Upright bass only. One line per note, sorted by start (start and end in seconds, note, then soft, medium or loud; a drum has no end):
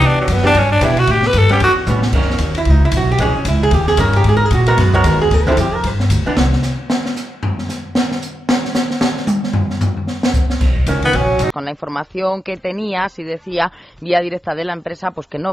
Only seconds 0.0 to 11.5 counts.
0.01 0.27 E2 medium
0.28 0.53 F#2 medium
0.54 0.80 G2 loud
0.81 1.06 B2 medium
1.07 1.33 A2 medium
1.33 1.59 G2 medium
1.60 1.86 E2 medium
1.87 2.12 A2 loud
2.12 2.38 F#2 medium
2.39 2.65 D#2 medium
2.65 2.91 C#2 medium
2.92 3.18 B1 loud
3.18 3.34 A#1 medium
3.35 muted upright bass stroke soft
3.45 3.70 C#2 medium
3.71 3.97 D#2 loud
3.97 4.24 G2 loud
4.24 4.50 G#2 medium
4.51 4.77 A#2 loud
4.78 5.03 F#2 loud
5.04 5.30 D#2 loud
5.30 5.56 D2 medium
5.57 5.83 F2 medium
5.83 6.09 G2 medium
6.10 6.25 D2 loud
6.27 muted upright bass stroke soft
6.37 6.52 C2 medium
10.60 10.86 B1 medium
10.86 11.12 C#2 medium
11.13 11.39 A#1 medium
11.40 11.50 B1 medium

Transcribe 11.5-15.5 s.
Con la información que tenía, así decía, vía directa de la empresa, pues que no